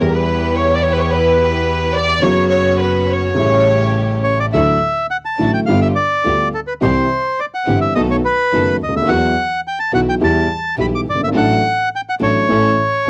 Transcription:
Already playing: upright piano E3 G3, string section B3 E4 G4
0.00 double bass E2, upright piano E2 B3 G4, violin section A#4
0.15 violin section B4
0.56 violin section C#5
0.75 violin section D5
0.83 violin section C#5
0.93 violin section B4
0.99 violin section C#5
1.12 violin section B4
1.95 violin section D5
2.22 double bass F#1, upright piano F#2 C#3 F#3 B3 F#4, string section B3 C#4 F#4, violin section C#5
2.51 violin section C#5
2.81 violin section B4
3.09 violin section C#5
3.34 upright piano A1 A2 C#3 G3 A3 E4, double bass A1, string section A3 C#4 G4
4.24 bandoneon C#5
4.40 bandoneon D5
4.52 double bass D2, upright piano D2 D3 F#3 A3 E4, string section D4 E4 F#4, bandoneon E5
5.11 bandoneon F#5
5.25 bandoneon A5
5.39 upright piano A1 A2 D3 F#3 A3 E4, double bass A1, string section D4 E4 F#4
5.54 bandoneon G5
5.66 double bass G1, upright piano G1 G2 D3 G3 B3 F4, string section B3 F4 G4, bandoneon F5
5.82 bandoneon E5
5.96 bandoneon D5
6.24 double bass D2, upright piano D2 D3 G3 B3 F4, string section B3 F4 G4
6.54 bandoneon A4
6.67 bandoneon B4
6.81 upright piano C2 C3 E3 G3 C4 G4, double bass C2, string section C4 E4 G4, bandoneon C5
7.40 bandoneon D5
7.54 bandoneon F#5
7.66 double bass G1, upright piano G1 G2 E3 G3 C4 G4, string section C4 E4 G4
7.81 bandoneon E5
7.95 double bass B1, upright piano B1 B2 D#3 A3 B3 F#4, string section B3 D#4 A4, bandoneon D#5
8.11 bandoneon C#5
8.25 bandoneon B4
8.52 double bass F#1, upright piano F#1 F#2 D#3 A3 B3 F#4, string section B3 D#4 A4
8.80 double bass D2, bandoneon D#5
8.88 upright piano C#2
8.96 upright piano D2, bandoneon E5
9.02 upright piano D#2
9.07 double bass E2, upright piano E2 E3 F#3 B3 F#4, string section B3 E4 F#4, bandoneon F#5
9.67 bandoneon G5
9.79 bandoneon A5
9.92 double bass B1, upright piano B1 B2 E3 F#3 B3 F#4, string section B3 E4 F#4, bandoneon F#5
10.09 bandoneon G5
10.20 double bass E2, upright piano E2 E3 G3 B3 G4, string section B3 E4 G4
10.24 bandoneon A5
10.77 double bass B1, upright piano B1 B2 E3 G3 B3 G4, string section B3 E4 G4, bandoneon B5
10.95 bandoneon D6
11.07 double bass G1, bandoneon D5
11.14 upright piano F#1
11.20 upright piano G1, bandoneon E5
11.27 upright piano G#1
11.34 upright piano A1 A2 F#3 A3 D4 A4, double bass A1, string section D4 F#4 A4, bandoneon F#5
11.96 bandoneon G5
12.09 bandoneon F#5
12.20 upright piano A1 A2 F#3 A3 D4 A4, double bass A1, string section D4 F#4 A4, bandoneon C#5
12.49 double bass A1, upright piano A1 A2 E3 A3 C#4 A4, string section C#4 E4 A4

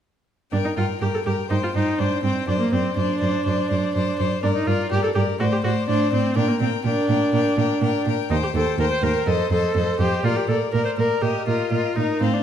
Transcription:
0.52 cello G2, viola D4, violin A#4 G5
0.65 viola D#4
0.77 cello G2, viola F4, violin A#4 G5
1.01 cello G2, viola G4, violin A#4 G5
1.14 viola A4
1.26 cello G2, viola G4, violin A#4 G5
1.50 cello G2, viola D#4, violin C5 G5
1.63 viola F4
1.75 cello G2, viola D#4, violin C5 G5
1.98 cello G2, viola D4, violin C5 G5
2.23 cello G2, viola C4, violin C5 G5
2.48 cello F#2, viola D4, violin C5 D5
2.60 viola A#3
2.72 cello F#2, viola C4, violin C5 D5
2.97 cello F#2, viola D4, violin C5 D5
3.21 cello F#2, violin C5 D5
3.46 cello F#2, violin C5 D5
3.70 cello F#2, violin C5 D5
3.95 cello F#2, violin C5 D5
4.19 cello F#2, violin C5 D5
4.42 cello G2, viola D4, violin A#4 D5
4.55 viola D#4
4.67 cello G2, viola F4, violin A#4 D5
4.91 cello G2, viola G4, violin A#4 D5
5.03 viola A4
5.15 cello G2, viola G4, violin A#4 D5
5.40 cello A2, viola F#4, violin C5 D5
5.52 viola G4
5.64 cello A2, viola F#4, violin C5 D5
5.88 cello A2, viola D4, violin C5 D5
6.12 cello A2, viola C4, violin C5 D5
6.36 cello A#2, viola D4, violin A#4 G5
6.48 viola A#3
6.60 cello A#2, viola C4, violin A#4 G5
6.85 cello A#2, viola D4, violin A#4 G5
7.09 cello A#2, violin A#4 G5
7.33 cello A#2, violin A#4 G5
7.57 cello A#2, violin A#4 G5
7.82 cello A#2, violin A#4 G5
8.06 cello A#2, violin A#4 G5
8.31 cello D#2, viola D#4, violin C5 G5
8.43 viola G4
8.55 cello D#2, viola A4, violin C5 G5
8.79 cello D#2, viola A#4, violin C5 G5
8.91 viola C5
9.03 cello D#2, viola A#4, violin C5 G5
9.27 cello F2, viola A4, violin C5 D#5
9.51 cello F2, viola A4, violin C5 D#5
9.75 cello F2, violin C5 D#5
9.99 cello F2, viola G4, violin C5 D#5
10.24 cello A#2, viola F4, violin A#4 D5
10.36 viola G4
10.48 cello A#2, viola A4, violin A#4 D5
10.72 cello A#2, viola A#4, violin A#4 D5
10.85 viola C5
10.98 cello A#2, viola A#4, violin A#4 D5
11.22 cello A#2, viola G4, violin A#4 D#5
11.47 cello A#2, viola F4, violin A#4 D#5
11.71 cello A#2, violin A#4 D#5
11.96 cello A#2, viola D#4, violin A#4 D#5
12.21 cello A2, viola C4, violin C5 F5
12.33 viola D4

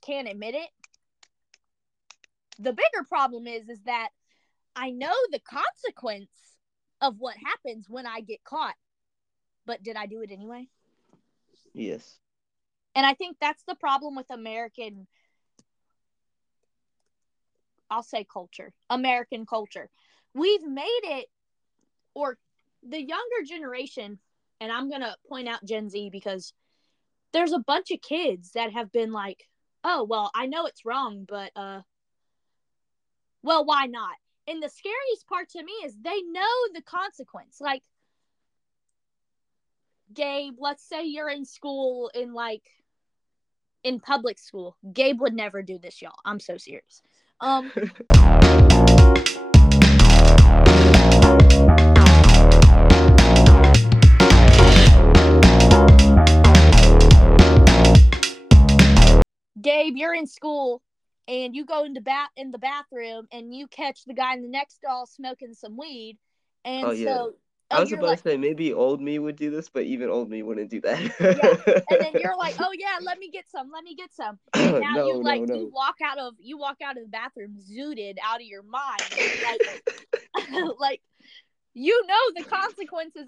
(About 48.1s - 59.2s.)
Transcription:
48.14 analog synth bass D#1, kick, closed hi-hat
48.42 slap bass D#2, tine electric piano C#4 F4 F#4 A#4, snare
48.59 kick
48.70 slap bass A#1, closed hi-hat
48.88 closed hi-hat
48.98 tine electric piano C#4 F4 F#4 A#4, kick, closed hi-hat
49.16 cross-stick
49.26 closed hi-hat
49.54 slap bass C#2, kick, closed hi-hat
49.72 closed hi-hat
49.82 snare
49.99 analog synth bass D#1, closed hi-hat
50.05 closed hi-hat
50.10 closed hi-hat
50.13 closed hi-hat
50.16 closed hi-hat
50.19 closed hi-hat
50.25 closed hi-hat
50.28 closed hi-hat
50.38 analog synth bass D#1, kick, closed hi-hat
50.66 slap bass D#2, tine electric piano C#4 F4 F#4 A#4, snare
50.70 snare
50.75 snare
50.79 snare
50.84 snare
50.86 snare
50.89 snare
50.92 slap bass A#1, snare
50.94 snare, closed hi-hat
51.12 closed hi-hat
51.22 slap bass C#2, tine electric piano C#4 F4 F#4 A#4, closed hi-hat
51.40 kick, cross-stick
51.50 closed hi-hat
51.68 slap bass D#2
51.78 cross-stick
51.96 analog synth bass D#2, cross-stick, closed hi-hat
52.01 closed hi-hat
52.06 snare, closed hi-hat
52.15 closed hi-hat
52.24 analog synth bass D#1, closed hi-hat
52.29 closed hi-hat
52.34 closed hi-hat
52.52 closed hi-hat
52.62 analog synth bass D#1, kick, closed hi-hat
52.90 slap bass D#2, tine electric piano C#4 F4 F#4 A#4, snare
53.08 kick
53.18 slap bass A#1, snare, closed hi-hat
53.36 closed hi-hat
53.46 analog synth bass C#2, tine electric piano C#4 F4 F#4 A#4, kick, closed hi-hat
53.64 cross-stick
53.74 closed hi-hat, high tom, reverse cymbal
53.92 high tom
54.02 kick, closed hi-hat
54.20 tine electric piano C#4 F4 F#4 A#4, snare, closed hi-hat
54.30 analog synth bass A#1, snare, closed hi-hat, mid tom
54.48 closed hi-hat, mid tom
54.51 closed hi-hat
54.53 closed hi-hat
54.56 closed hi-hat
54.58 analog synth bass F#1, tine electric piano C#4 F4 F#4 A#4, closed hi-hat, mid tom
54.63 closed hi-hat
54.67 closed hi-hat
54.72 closed hi-hat
54.76 snare, closed hi-hat
54.87 analog synth bass D#1, kick, closed hi-hat
55.15 slap bass D#2, tine electric piano C#4 F4 F#4 A#4, snare
55.43 slap bass A#1, snare, closed hi-hat
55.60 closed hi-hat
55.70 slap bass C#2, tine electric piano C#4 F4 F#4 A#4, closed hi-hat
55.88 kick, cross-stick
55.99 closed hi-hat
56.16 slap bass D#2
56.27 cross-stick, closed hi-hat
56.44 analog synth bass D#2, cross-stick, closed hi-hat
56.55 snare, closed hi-hat
56.72 analog synth bass D#1, closed hi-hat
56.78 closed hi-hat
56.83 closed hi-hat
57.01 closed hi-hat
57.11 analog synth bass D#1, kick, closed hi-hat
57.39 slap bass D#2, tine electric piano C#4 F4 F#4 A#4, snare
57.57 kick
57.67 slap bass A#1, snare, closed hi-hat
57.85 closed hi-hat
57.95 kick, closed hi-hat
58.13 cross-stick
58.23 closed hi-hat
58.51 slap bass C#2, kick, closed hi-hat
58.69 closed hi-hat
58.79 snare, closed hi-hat
58.97 analog synth bass D#1, closed hi-hat
59.02 closed hi-hat
59.07 closed hi-hat

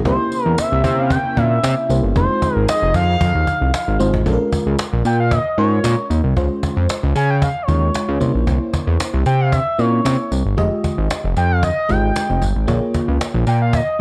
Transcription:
0.05 analog synth bass C2, analog synth pad C3 A#3 C#4 E4, fm electric piano A#3 C#4 E4 G4 C5, analog synth lead C5, cajon bass
0.19 cajon slap
0.32 cajon slap, tambourine
0.45 analog synth bass E2, analog synth lead A#4
0.58 analog synth lead E5, cajon slap, tambourine
0.72 analog synth bass C2
0.84 analog synth bass C3, cajon bass, tambourine
0.98 analog synth lead F5, cajon slap
1.10 analog synth lead G5, cajon bass, tambourine
1.24 cajon slap
1.37 analog synth bass A#2, analog synth lead E5, cajon bass
1.51 cajon slap
1.63 analog synth bass C3, cajon slap, tambourine
1.77 cajon slap
1.89 analog synth bass C2, fm electric piano A#3 C#4 E4 G4 C5, tambourine
2.03 analog synth bass G1, cajon slap
2.16 analog synth bass F1, analog synth pad F3 D#4 G#4, fm electric piano G#3 C4 D#4 F4 C5, analog synth lead C5, cajon bass
2.29 cajon slap
2.42 cajon bass, tambourine
2.56 analog synth bass G#1, cajon slap
2.68 analog synth lead D#5, cajon slap, tambourine
2.82 analog synth bass F1, cajon slap
2.94 analog synth bass F2, analog synth lead F5, cajon bass, tambourine
3.08 cajon slap
3.21 analog synth bass F2, cajon bass, tambourine
3.35 analog synth bass D#2, cajon slap
3.47 cajon bass, tambourine
3.61 analog synth bass C2, cajon slap
3.74 cajon slap, tambourine
3.87 analog synth bass G#1, cajon slap
3.99 analog synth bass G#1, fm electric piano G#3 C4 D#4 F4 C5, tambourine
4.14 analog synth bass G#1, cajon bass
4.26 analog synth bass A#1, fm electric piano G#3 C#4 F4 A4, cajon bass, tambourine
4.32 fm electric piano A#4
4.52 cajon bass, tambourine
4.66 analog synth bass C#2, cajon slap
4.79 cajon slap, tambourine
4.93 analog synth bass A#1
5.05 analog synth bass A#2, analog synth lead G5, tambourine
5.19 analog synth lead F5, cajon slap
5.31 analog synth lead D#5, cajon bass, tambourine
5.45 cajon slap
5.58 analog synth bass G#2, fm electric piano G#3 C#4 F4 A#4, analog synth lead C#5, cajon slap
5.72 cajon slap
5.84 analog synth bass A#2, cajon slap, tambourine
5.99 cajon slap
6.10 analog synth bass D#2, tambourine
6.24 analog synth bass C2
6.36 analog synth bass C#2, fm electric piano G#3 C#4 F4 C5, cajon bass
6.63 cajon bass, tambourine
6.77 analog synth bass F2, cajon slap
6.89 cajon slap, tambourine
7.03 analog synth bass C#2
7.15 analog synth bass C#3, analog synth lead G#5, tambourine
7.30 analog synth lead G5, cajon slap
7.42 analog synth lead F5, cajon bass, tambourine
7.56 cajon slap
7.62 analog synth lead C5
7.68 analog synth bass D#2, fm electric piano G#3 C#4 F4 C#5, analog synth lead C#5, cajon bass, tambourine
7.82 cajon slap
7.94 cajon slap, tambourine
8.09 analog synth bass C#2, cajon slap
8.20 analog synth bass C2, fm electric piano A#3 C#4 E4 C5, cajon bass, tambourine
8.35 analog synth bass A#1, cajon slap
8.47 analog synth bass C2, cajon bass, tambourine
8.73 cajon bass, tambourine
8.87 analog synth bass E2, cajon slap
9.00 cajon slap, tambourine
9.14 analog synth bass C2
9.26 analog synth bass C3, analog synth lead G5, tambourine
9.40 analog synth lead F5, cajon slap
9.52 analog synth lead E5, cajon bass, tambourine
9.66 cajon slap
9.78 analog synth bass A#2, fm electric piano A#3 C4 C#4 E4, analog synth lead C#5, cajon slap, tambourine
9.93 cajon slap
10.05 analog synth bass C3, cajon slap, tambourine
10.20 cajon slap
10.32 analog synth bass C2, tambourine
10.46 analog synth bass G1
10.57 analog synth bass F1, fm electric piano G#3 F4 G4 D#5, cajon bass
10.72 cajon slap
10.84 cajon bass, tambourine
10.98 analog synth bass G#1, cajon slap
11.10 cajon slap, tambourine
11.24 analog synth bass F1, cajon slap
11.37 analog synth bass F2, analog synth lead G5, cajon slap, tambourine
11.52 analog synth lead F5
11.63 analog synth lead D#5, cajon bass, tambourine
11.89 analog synth bass G#1, fm electric piano G#3 F4 G4 D#5, analog synth lead G5, cajon bass, tambourine
12.03 cajon slap
12.16 cajon slap, tambourine
12.30 analog synth bass F1, cajon slap
12.42 analog synth bass G1, cajon bass, tambourine
12.55 analog synth bass G#1, cajon slap
12.67 analog synth bass A#1, fm electric piano A#3 F4 G#4 C#5, cajon bass, tambourine
12.94 cajon bass, tambourine
13.08 analog synth bass C#2, cajon slap
13.21 cajon slap, tambourine
13.34 analog synth bass A#1
13.47 analog synth bass A#2, analog synth lead G5, tambourine
13.62 analog synth lead F5
13.73 analog synth lead D#5, cajon bass, tambourine
13.87 cajon slap

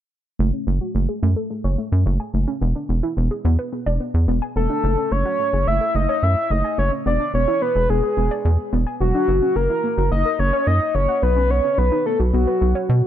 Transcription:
0.39 analog synth bass F#1, synth pluck A3
0.53 synth pluck C#4
0.67 analog synth bass F#1, synth pluck A3
0.81 synth pluck F#4
0.95 analog synth bass F#1, synth pluck A3
1.09 synth pluck G#4
1.23 analog synth bass F#2, synth pluck A3
1.36 synth pluck A4
1.50 synth pluck A3
1.64 analog synth bass F#1, synth pluck C#5
1.78 synth pluck A3
1.92 analog synth bass F#2
2.06 analog synth bass F#1, synth pluck A3
2.20 synth pluck G#5
2.34 analog synth bass F#1, synth pluck A3
2.48 synth pluck C#4
2.61 analog synth bass E1, synth pluck B3
2.75 synth pluck D4
2.89 analog synth bass E1, synth pluck B3
3.03 synth pluck E4
3.17 analog synth bass E1, synth pluck B3
3.31 synth pluck G#4
3.45 analog synth bass E2, synth pluck B3
3.59 synth pluck B4
3.73 synth pluck B3
3.86 analog synth bass E1, synth pluck D5
4.00 synth pluck B3
4.14 analog synth bass E2
4.28 analog synth bass E1, synth pluck B3
4.42 synth pluck G#5
4.56 analog synth bass E1, synth pluck B3, soft synth lead A4
4.70 synth pluck D4
4.84 analog synth bass F#1, synth pluck A3
4.98 synth pluck C#4
5.12 analog synth bass F#1, synth pluck A3, soft synth lead C#5
5.26 synth pluck F#4
5.39 synth pluck A3
5.53 analog synth bass F#1, synth pluck G#4
5.67 analog synth bass F#1, synth pluck A3, soft synth lead E5
5.81 synth pluck A4
5.95 analog synth bass F#1, synth pluck A3, soft synth lead D#5
6.09 synth pluck C#5
6.23 analog synth bass F#2, synth pluck A3, soft synth lead E5
6.50 analog synth bass F#1, synth pluck A3, soft synth lead D#5
6.64 synth pluck G#5
6.78 analog synth bass F#1, synth pluck A3, soft synth lead C#5
6.92 synth pluck C#4
7.06 analog synth bass E1, synth pluck B3, soft synth lead D5
7.20 synth pluck D4
7.34 analog synth bass E1, synth pluck B3, soft synth lead C#5
7.48 synth pluck E4
7.62 synth pluck B3, soft synth lead B4
7.76 analog synth bass E1, synth pluck G#4
7.89 analog synth bass E1, synth pluck B3, soft synth lead G#4
8.03 synth pluck B4
8.17 analog synth bass E1, synth pluck B3
8.31 synth pluck D5
8.45 analog synth bass E2, synth pluck B3
8.73 analog synth bass E1, synth pluck B3
8.87 synth pluck G#5
9.00 analog synth bass E1, synth pluck B3, soft synth lead F#4
9.14 synth pluck D4
9.28 analog synth bass F#1, synth pluck A#3
9.42 synth pluck C#4
9.56 analog synth bass F#1, synth pluck A#3, soft synth lead A#4
9.70 synth pluck E4
9.84 synth pluck A#3
9.98 analog synth bass F#1, synth pluck F#4
10.11 analog synth bass F#1, synth pluck A#3, soft synth lead D#5
10.25 synth pluck A#4
10.39 analog synth bass F#1, synth pluck A#3, soft synth lead C#5
10.53 synth pluck C#5
10.67 analog synth bass F#2, synth pluck A#3, soft synth lead D#5
10.95 analog synth bass F#1, synth pluck A#3, soft synth lead C#5
11.09 synth pluck F#5
11.22 analog synth bass B1, synth pluck B3, soft synth lead B4
11.36 synth pluck C#4
11.50 synth pluck B3, soft synth lead C#5
11.64 synth pluck C#4
11.78 analog synth bass B1, synth pluck B3, soft synth lead B4
11.92 synth pluck D#4
12.06 synth pluck B3, soft synth lead A4
12.20 analog synth bass B1, synth pluck F#4
12.33 analog synth bass B1, synth pluck B3, soft synth lead F#4
12.47 synth pluck B4
12.61 analog synth bass B1, synth pluck B3
12.75 synth pluck C#5
12.89 analog synth bass B2, synth pluck B3

